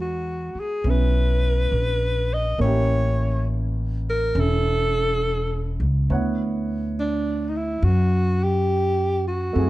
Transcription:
0.00 0.51 E2 medium
0.00 2.60 G#3 soft
0.00 0.82 B3 soft
0.00 2.60 D#4 soft
0.00 2.61 F#4 soft
0.00 0.61 F#4 medium
0.55 muted upright bass stroke soft
0.60 0.91 G#4 medium
0.84 1.68 B1 medium
0.84 2.60 B3 soft
0.84 2.59 C#4 soft
0.84 2.60 E4 soft
0.90 2.35 B4 medium
1.72 2.56 A#1 medium
2.33 2.61 D#5 medium
2.58 4.31 A1 medium
2.58 6.09 A#3 soft
2.58 4.34 C#4 soft
2.58 4.37 E4 soft
2.58 3.44 C#5 medium
2.64 6.11 G4 medium
4.10 4.42 A#4 medium
4.35 5.77 E1 medium
4.35 6.09 C#4 soft
4.35 6.09 E4 soft
4.40 5.83 A4 loud
5.80 6.07 C#2 medium
6.10 7.79 D2 medium
6.10 9.57 B3 soft
6.10 9.54 E4 soft
6.10 9.57 C#5 soft
6.10 9.57 F#5 medium
7.00 7.50 D4 medium
7.49 7.58 D#4 medium
7.57 7.86 E4 medium
7.82 9.52 F#2 medium
7.82 8.45 F#4 medium
8.43 9.27 G4 loud
9.28 9.69 F#4 medium
9.53 9.69 F#2 medium
9.53 9.69 A3 medium
9.53 9.69 C4 soft
9.53 9.69 E4 soft
9.58 9.69 G#4 medium

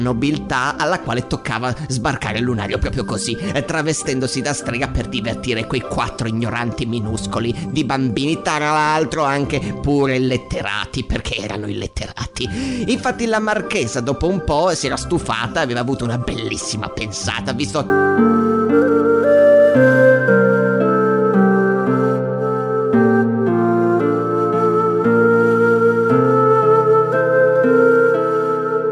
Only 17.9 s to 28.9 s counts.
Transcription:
17.90 19.79 G2 medium
17.90 19.79 D3 soft
17.90 18.23 A3 soft
17.90 18.64 C4 soft
17.90 18.69 D4 soft
17.90 18.21 G4 medium
18.17 21.39 A#3 soft
18.17 18.70 A4 medium
18.69 21.49 D4 soft
18.69 18.83 A#4 medium
18.82 18.90 C5 medium
18.88 19.01 A#4 medium
19.00 19.07 A4 medium
19.05 19.25 A#4 medium
19.24 19.78 D5 medium
19.74 21.85 C3 medium
19.74 20.30 C5 medium
20.28 21.33 G3 soft
20.28 20.83 A#4 medium
20.80 23.41 E4 soft
20.80 21.35 A4 medium
21.34 22.99 G3 soft
21.34 21.88 G4 medium
21.86 22.99 C3 soft
21.86 22.16 A4 medium
22.39 22.95 A4 medium
22.93 25.03 A#2 soft
22.93 23.21 G4 medium
23.39 23.50 G4 medium
23.46 24.51 F3 soft
23.46 24.01 F4 medium
24.00 26.80 D4 soft
24.00 25.06 A4 medium
24.52 26.14 F3 soft
25.04 26.14 A#2 soft
25.04 26.11 A#4 medium
26.10 28.92 C3 medium
26.10 27.14 A4 medium
26.62 28.92 E3 soft
27.12 28.14 E4 soft
27.12 27.56 C5 medium
27.56 27.65 C5 medium
27.63 28.92 C4 soft
27.63 28.17 A#4 medium
28.14 28.92 E4 soft
28.14 28.90 A4 medium

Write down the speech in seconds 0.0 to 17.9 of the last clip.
nobiltà, alla quale toccava sbarcare il lunario proprio così, eh, travestendosi da strega per divertire quei quattro ignoranti minuscoli di bambini, tra l'altro anche pure illetterati, perché erano illetterati. Infatti la marchesa dopo un po' si era stufata, aveva avuto una bellissima pensata, visto